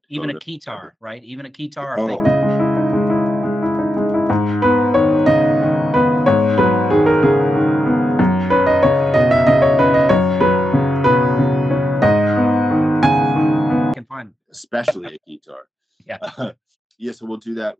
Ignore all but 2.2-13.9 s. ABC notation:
X:1
M:6/8
L:1/16
Q:3/8=62
K:G#m
V:1 name="Upright piano"
d8- d2 z2 | z2 B2 c2 d4 B2 | c2 B2 G A G6 | z2 B d c2 d e d c B d |
c2 B4 B6 | d6 g6 |]
V:2 name="Upright piano" clef=bass
[C,E] G, E D G, E2 G, E D G, E | G,,2 B,2 D,2 C,2 D,2 B,2 | G,,2 F,2 D,2 C,2 D,2 B,2 | F,,2 C2 C,2 B,,2 C,2 C2 |
F,,2 F,2 C,2 B,,2 C,2 C2 | G,,2 B,2 D,2 C,2 D,2 B,2 |]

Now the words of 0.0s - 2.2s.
Even a Photo- guitar, right? Even a guitar, if they Oh.